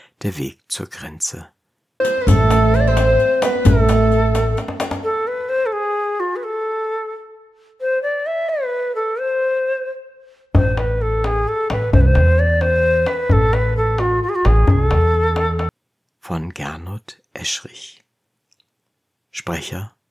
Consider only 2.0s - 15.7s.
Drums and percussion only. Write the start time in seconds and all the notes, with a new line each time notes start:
2.05 riq
2.17 tombak ka
2.28 riq, tombak dum
2.51 riq, tombak tek
2.74 riq
2.97 riq, tombak tek
3.20 riq
3.42 riq, tombak tek
3.55 tombak ka
3.65 riq, tombak dum
3.89 riq, tombak tek
4.12 riq
4.35 riq, tombak tek
4.57 riq, tombak tek
4.68 tombak ka
4.80 riq, tombak tek
4.91 riq, tombak ka
10.55 tombak dum
10.77 tombak tek
11.01 tombak ka
11.24 tombak tek
11.70 tombak tek
11.82 tombak ka
11.93 tombak dum
12.15 tombak tek
12.39 tombak ka
12.61 tombak tek
13.06 tombak tek
13.29 tombak dum
13.53 tombak tek
13.76 tombak ka
13.98 tombak tek
14.45 tombak tek
14.57 tombak ka
14.67 tombak dum
14.91 tombak tek
15.14 tombak ka
15.36 tombak tek
15.59 tombak tek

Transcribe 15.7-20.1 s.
von Gernot Eschrich. Sprecher